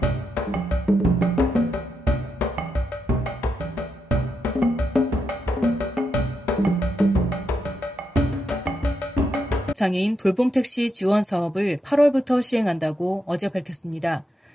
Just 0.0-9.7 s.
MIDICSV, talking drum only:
0, 0, Header, 1, 2, 480
1, 0, Start_track
1, 0, Tempo, 338792
1, 33, Time_signature, 12, 3, 24, 8
1, 13787, End_track
2, 0, Start_track
2, 0, Title_t, "Talking drum"
2, 0, Program_c, 0, 116
2, 665, Note_on_c, 0, 55, 55
2, 775, Note_on_c, 0, 53, 72
2, 796, Note_off_c, 0, 55, 0
2, 1249, Note_on_c, 0, 55, 79
2, 1271, Note_off_c, 0, 53, 0
2, 1417, Note_off_c, 0, 55, 0
2, 1417, Note_on_c, 0, 55, 59
2, 1483, Note_on_c, 0, 53, 77
2, 1504, Note_off_c, 0, 55, 0
2, 1707, Note_off_c, 0, 53, 0
2, 1715, Note_on_c, 0, 53, 73
2, 1944, Note_off_c, 0, 53, 0
2, 1954, Note_on_c, 0, 60, 95
2, 2198, Note_on_c, 0, 58, 84
2, 2219, Note_off_c, 0, 60, 0
2, 2745, Note_off_c, 0, 58, 0
2, 6452, Note_on_c, 0, 60, 62
2, 6543, Note_on_c, 0, 58, 76
2, 6564, Note_off_c, 0, 60, 0
2, 7020, Note_on_c, 0, 60, 100
2, 7042, Note_off_c, 0, 58, 0
2, 7261, Note_off_c, 0, 60, 0
2, 7887, Note_on_c, 0, 60, 57
2, 7969, Note_on_c, 0, 58, 79
2, 7991, Note_off_c, 0, 60, 0
2, 8449, Note_off_c, 0, 58, 0
2, 8457, Note_on_c, 0, 60, 91
2, 8566, Note_off_c, 0, 60, 0
2, 9324, Note_on_c, 0, 55, 67
2, 9445, Note_on_c, 0, 53, 82
2, 9466, Note_off_c, 0, 55, 0
2, 9918, Note_on_c, 0, 55, 93
2, 9940, Note_off_c, 0, 53, 0
2, 10142, Note_off_c, 0, 55, 0
2, 10151, Note_on_c, 0, 53, 77
2, 11042, Note_off_c, 0, 53, 0
2, 13787, End_track
0, 0, End_of_file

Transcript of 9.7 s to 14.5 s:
장애인 돌봄 택시 지원 사업을 8월부터 시행한다고 어제 밝혔습니다.